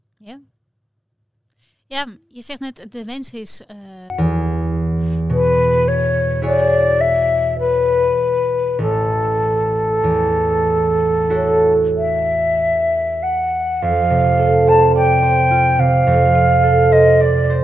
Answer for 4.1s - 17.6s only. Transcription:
4.10 4.23 F#2 soft
4.10 5.84 E4 soft
4.10 5.85 F#4 soft
4.10 4.23 A4 soft
4.10 5.86 C#5 soft
4.18 8.08 E2 soft
5.30 8.84 B2 soft
5.30 5.89 B4 soft
5.87 6.43 C#5 soft
6.42 10.32 E4 soft
6.42 10.32 F#4 soft
6.42 8.84 G#4 soft
6.42 10.33 C#5 soft
6.42 7.02 D5 medium
7.00 7.58 E5 medium
7.59 8.78 B4 medium
8.79 12.69 A1 soft
8.79 11.72 A4 soft
10.03 13.87 E2 soft
11.30 13.86 E4 soft
11.30 13.86 F#4 soft
11.30 14.38 A4 soft
11.30 13.87 C#5 soft
11.97 13.24 E5 soft
13.22 13.83 F#5 soft
13.82 16.06 F2 soft
13.82 14.70 F5 medium
14.10 15.78 C3 soft
14.39 16.62 A4 soft
14.67 15.21 C5 soft
14.67 14.95 A5 medium
14.96 17.19 D5 soft
14.96 15.81 G5 soft
15.22 16.90 C5 soft
15.51 16.34 F4 soft
15.79 17.64 C3 soft
15.79 16.93 F5 medium
16.07 17.64 F2 soft
16.35 17.64 F4 soft
16.64 17.64 A4 soft
16.92 17.48 C5 soft
16.92 17.22 D#5 soft
17.21 17.64 D5 soft
17.21 17.53 D5 medium
17.50 17.64 C5 soft

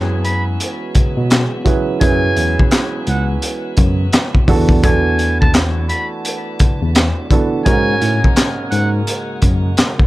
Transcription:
0.00 0.56 F#2 loud
0.00 7.62 E3 medium
0.00 1.50 F#3 medium
0.00 4.44 G#3 medium
0.00 4.44 B3 medium
0.00 1.50 C#4 medium
0.00 1.50 E4 medium
0.00 10.06 F#4 medium
0.00 1.50 G#4 medium
0.00 1.51 B4 medium
0.25 0.44 B5 medium
0.25 closed hi-hat medium
0.60 closed hi-hat medium
0.95 kick medium
0.95 closed hi-hat medium
1.17 1.45 B2 medium
1.30 snare loud
1.30 clap loud
1.30 closed hi-hat medium
1.64 1.98 F#3 medium
1.64 1.99 C#4 medium
1.64 1.99 E4 medium
1.64 1.99 G#4 medium
1.64 1.99 B4 medium
1.64 kick medium
1.64 closed hi-hat medium
2.00 2.30 F#2 loud
2.00 4.31 F#3 loud
2.00 4.32 C#4 medium
2.00 4.32 E4 medium
2.00 4.32 G#4 medium
2.00 4.32 B4 loud
2.00 2.68 G#5 loud
2.00 kick loud
2.00 closed hi-hat medium
2.37 2.54 E2 medium
2.37 closed hi-hat medium
2.59 kick medium
2.71 snare loud
2.71 clap loud
2.71 closed hi-hat medium
3.07 3.36 C#2 medium
3.07 3.27 F#5 medium
3.07 closed hi-hat medium
3.42 closed hi-hat loud
3.77 4.06 F#2 medium
3.77 kick medium
3.77 closed hi-hat medium
4.13 snare loud
4.13 clap loud
4.13 closed hi-hat medium
4.35 kick medium
4.47 5.90 E2 loud
4.47 4.81 E3 medium
4.47 7.62 A3 medium
4.47 4.81 B3 medium
4.47 7.62 D4 medium
4.47 4.81 D4 medium
4.47 4.82 F#4 medium
4.47 4.82 A4 loud
4.47 kick medium
4.47 open hi-hat medium
4.69 kick loud
4.83 7.14 E3 medium
4.83 7.14 B3 medium
4.83 7.14 D4 medium
4.83 7.14 F#4 medium
4.83 7.15 A4 loud
4.83 5.37 G#5 loud
4.83 kick loud
4.83 closed hi-hat medium
5.19 closed hi-hat medium
5.41 5.53 A5 medium
5.41 kick medium
5.54 snare loud
5.54 clap loud
5.54 closed hi-hat loud
5.89 6.09 B5 medium
5.89 closed hi-hat medium
6.25 closed hi-hat loud
6.59 kick medium
6.59 closed hi-hat medium
6.82 7.10 E2 medium
6.95 snare loud
6.95 clap medium
6.95 closed hi-hat medium
7.30 7.64 E3 medium
7.30 7.64 B3 medium
7.30 7.64 D4 medium
7.30 7.64 F#4 medium
7.30 7.65 A4 medium
7.30 kick medium
7.30 closed hi-hat medium
7.65 9.96 G#2 loud
7.65 7.94 G#2 loud
7.65 10.06 C#3 medium
7.65 9.97 G#3 medium
7.65 10.06 G#3 medium
7.65 10.06 A#3 medium
7.65 9.97 C#4 medium
7.65 9.97 F#4 medium
7.65 9.97 A#4 loud
7.65 8.32 G#5 loud
7.65 kick loud
7.65 closed hi-hat medium
8.02 8.19 A2 medium
8.02 closed hi-hat medium
8.24 kick medium
8.36 snare loud
8.36 clap loud
8.36 closed hi-hat medium
8.70 9.00 G#2 medium
8.70 8.90 F#5 medium
8.70 closed hi-hat medium
9.07 closed hi-hat loud
9.42 9.71 F#2 medium
9.42 kick medium
9.42 closed hi-hat medium
9.77 snare loud
9.77 clap medium
9.77 closed hi-hat medium
9.99 kick medium

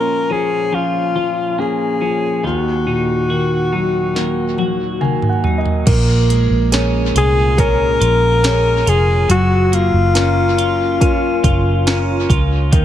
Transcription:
0.00 2.40 A#2 soft
0.00 2.44 A#2 medium
0.00 0.28 F3 soft
0.00 0.29 C#4 soft
0.00 0.71 C#4 soft
0.00 1.14 F4 soft
0.00 0.33 A#4 medium
0.30 1.14 F3 soft
0.30 2.00 C#4 soft
0.30 0.76 G#4 medium
0.72 2.44 F3 medium
0.72 1.57 C#4 soft
0.72 1.62 F4 medium
1.15 2.00 F3 soft
1.15 2.53 F4 soft
1.58 4.16 A#3 soft
1.58 2.42 C#4 soft
1.58 2.45 G#4 medium
2.01 2.43 F3 soft
2.01 2.53 C#4 soft
2.43 5.83 D#2 soft
2.43 5.87 D#3 medium
2.43 5.41 F#4 medium
2.86 4.54 A#2 soft
2.86 3.71 D#4 soft
3.30 4.14 D#3 soft
3.30 4.57 F#4 soft
3.73 4.56 F#3 soft
3.73 5.43 D#4 soft
4.15 4.99 D#3 soft
4.15 5.01 A#3 soft
4.15 snare soft
4.58 5.42 F#3 soft
4.58 5.96 F#4 soft
4.58 high tom soft
5.01 5.84 D#3 soft
5.01 6.29 A#3 soft
5.01 5.28 G#5 soft
5.01 mid tom medium
5.22 mid tom medium
5.29 5.56 F#5 soft
5.44 5.85 F#3 soft
5.44 5.96 D#4 soft
5.44 floor tom medium
5.58 5.85 D#5 soft
5.66 floor tom medium
5.86 6.47 A#1 medium
5.86 9.30 A#2 medium
5.86 9.25 A#3 medium
5.86 kick loud
5.86 closed hi-hat medium
5.86 crash medium
6.30 9.38 G#3 soft
6.30 closed hi-hat medium
6.51 7.11 A#1 medium
6.72 7.58 C#4 soft
6.72 7.55 G#4 soft
6.72 7.56 A#4 soft
6.72 7.56 C#5 soft
6.72 snare medium
6.72 closed hi-hat medium
7.15 7.97 C2 medium
7.15 8.00 F4 medium
7.15 7.56 G#4 medium
7.15 closed hi-hat medium
7.57 8.43 C#4 medium
7.57 8.41 G#4 soft
7.57 8.41 A#4 soft
7.57 8.90 A#4 loud
7.57 8.41 C#5 medium
7.57 kick medium
7.57 closed hi-hat medium
8.01 8.83 A#1 loud
8.01 8.86 F4 medium
8.01 closed hi-hat medium
8.43 10.15 C#4 medium
8.43 9.27 G#4 soft
8.43 9.27 A#4 soft
8.43 9.27 C#5 medium
8.43 snare loud
8.43 closed hi-hat medium
8.87 9.27 F1 medium
8.87 10.58 F4 medium
8.87 9.30 G#4 medium
8.87 closed hi-hat medium
9.29 9.90 F#1 loud
9.29 12.68 F#3 medium
9.29 12.72 F#3 medium
9.29 9.75 F#4 medium
9.29 closed hi-hat loud
9.72 12.84 A#3 medium
9.72 12.30 F4 medium
9.72 closed hi-hat medium
9.94 11.40 F#1 medium
10.14 10.98 C#4 soft
10.14 11.01 C#4 medium
10.14 10.98 F4 soft
10.14 10.98 A#4 medium
10.14 snare medium
10.14 closed hi-hat medium
10.58 11.43 F4 medium
10.58 closed hi-hat medium
11.00 11.84 C#4 soft
11.00 11.87 C#4 medium
11.00 11.84 F4 soft
11.00 11.84 A#4 soft
11.00 kick medium
11.00 closed hi-hat medium
11.44 12.26 F#1 medium
11.44 12.28 F4 medium
11.44 kick medium
11.44 closed hi-hat medium
11.86 12.70 C#4 soft
11.86 12.84 C#4 medium
11.86 12.70 F4 soft
11.86 12.70 A#4 medium
11.86 snare loud
11.86 closed hi-hat medium
12.29 12.69 C#2 loud
12.29 12.81 F4 medium
12.29 kick medium
12.29 closed hi-hat medium
12.72 12.84 D#2 loud
12.72 12.84 D#3 medium
12.72 kick loud
12.72 closed hi-hat medium

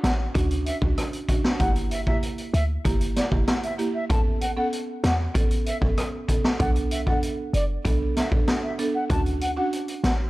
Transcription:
0.04 0.28 A1 loud
0.04 0.14 F#5 medium
0.04 snare loud
0.04 closed hi-hat medium
0.35 0.72 D2 loud
0.35 0.48 C#4 medium
0.35 0.48 D4 medium
0.35 0.48 F#4 loud
0.35 kick loud
0.35 closed hi-hat medium
0.51 closed hi-hat medium
0.66 0.76 E5 medium
0.66 closed hi-hat medium
0.82 0.94 C#2 loud
0.82 0.95 C#4 medium
0.82 0.95 D4 medium
0.82 0.95 F#4 medium
0.82 kick loud
0.98 cross-stick medium
0.98 closed hi-hat medium
1.13 closed hi-hat medium
1.29 1.41 C#4 medium
1.29 1.42 D4 medium
1.29 1.42 F#4 medium
1.29 kick medium
1.29 closed hi-hat medium
1.44 snare loud
1.60 2.09 G1 loud
1.60 1.73 A#3 medium
1.60 1.73 E4 medium
1.60 1.73 G4 loud
1.60 1.70 F#5 loud
1.60 kick loud
1.60 closed hi-hat medium
1.76 closed hi-hat medium
1.91 2.01 E5 medium
1.91 closed hi-hat medium
2.06 2.19 A#3 medium
2.06 2.20 E4 medium
2.06 2.20 G4 medium
2.06 2.17 E5 medium
2.06 kick medium
2.23 closed hi-hat medium
2.38 closed hi-hat medium
2.54 2.78 D2 loud
2.54 2.64 E5 medium
2.54 closed hi-hat medium
2.85 3.22 G1 loud
2.85 2.98 A#3 medium
2.85 2.98 E4 medium
2.85 2.98 G4 loud
2.85 kick loud
2.85 closed hi-hat medium
3.01 closed hi-hat medium
3.16 3.26 D5 medium
3.16 snare medium
3.16 closed hi-hat medium
3.31 3.44 F#1 medium
3.31 3.44 A#3 medium
3.31 3.45 E4 medium
3.31 3.45 G4 medium
3.31 kick loud
3.48 cross-stick medium
3.48 snare loud
3.48 closed hi-hat medium
3.63 3.73 E5 medium
3.63 closed hi-hat medium
3.78 3.91 A#3 medium
3.78 3.91 E4 medium
3.78 3.92 G4 medium
3.78 closed hi-hat medium
3.95 4.05 E5 medium
4.10 4.59 A1 loud
4.10 4.23 B3 medium
4.10 4.23 C#4 medium
4.10 4.23 A4 loud
4.10 4.20 A5 loud
4.10 kick loud
4.10 closed hi-hat medium
4.41 4.51 F#5 medium
4.41 closed hi-hat medium
4.57 4.69 B3 medium
4.57 4.70 C#4 medium
4.57 4.70 A4 medium
4.57 4.67 F#5 medium
4.73 closed hi-hat medium
5.04 5.28 E2 loud
5.04 5.14 F#5 medium
5.04 snare loud
5.04 closed hi-hat medium
5.34 5.72 A1 loud
5.34 5.47 B3 medium
5.34 5.48 C#4 medium
5.34 5.48 A4 loud
5.34 kick loud
5.34 closed hi-hat medium
5.51 closed hi-hat medium
5.66 5.76 E5 medium
5.66 closed hi-hat medium
5.81 5.94 G1 medium
5.81 5.94 B3 medium
5.81 5.95 C#4 medium
5.81 5.95 A4 medium
5.81 kick loud
5.98 cross-stick loud
5.98 closed hi-hat medium
6.28 6.41 B3 medium
6.28 6.41 C#4 medium
6.28 6.42 A4 medium
6.28 kick medium
6.28 closed hi-hat medium
6.44 snare loud
6.59 7.09 B1 loud
6.59 6.72 B3 loud
6.59 6.73 D4 medium
6.59 6.73 A4 loud
6.59 6.70 F#5 loud
6.59 kick loud
6.59 closed hi-hat medium
6.76 closed hi-hat soft
6.91 7.01 E5 medium
6.91 closed hi-hat medium
7.07 7.20 B3 medium
7.07 7.20 D4 medium
7.07 7.20 A4 medium
7.07 7.17 F#5 medium
7.07 kick medium
7.23 closed hi-hat medium
7.53 7.78 F#1 medium
7.53 7.64 D5 medium
7.53 closed hi-hat medium
7.85 8.22 B1 loud
7.85 7.98 B3 medium
7.85 7.98 D4 medium
7.85 7.98 A4 loud
7.85 kick medium
7.85 closed hi-hat medium
8.16 8.26 E5 medium
8.16 snare medium
8.16 closed hi-hat medium
8.32 8.44 A1 medium
8.32 8.45 B3 medium
8.32 8.45 D4 medium
8.32 8.45 A4 medium
8.32 kick loud
8.48 cross-stick medium
8.48 snare loud
8.48 closed hi-hat medium
8.63 8.73 E5 medium
8.79 8.91 B3 medium
8.79 8.92 D4 medium
8.79 8.92 A4 medium
8.79 closed hi-hat medium
8.95 9.04 F#5 medium
9.10 9.59 D2 loud
9.10 9.23 C#4 loud
9.10 9.23 D4 medium
9.10 9.23 F#4 loud
9.10 9.20 A5 loud
9.10 kick loud
9.10 closed hi-hat medium
9.26 closed hi-hat soft
9.41 9.51 F#5 medium
9.41 closed hi-hat medium
9.57 9.70 C#4 medium
9.57 9.70 D4 medium
9.57 9.70 F#4 medium
9.57 9.67 F#5 medium
9.73 closed hi-hat medium
9.88 closed hi-hat medium
10.04 10.28 A1 loud
10.04 10.14 F#5 medium
10.04 snare loud
10.04 closed hi-hat medium

